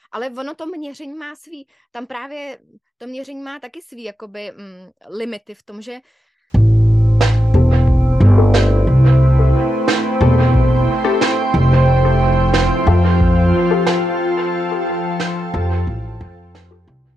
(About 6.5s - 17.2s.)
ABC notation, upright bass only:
X:1
M:4/4
L:1/8
Q:1/4=90
K:Am
V:1 name="Upright bass" clef=bass
A,,,3 E,,,2 G,,,2 C,,- | C,, z2 E,,,2 z2 F,,,- | F,,,2 z F,,2 z3 | z3 F,, A,,, F,,2 C,, |]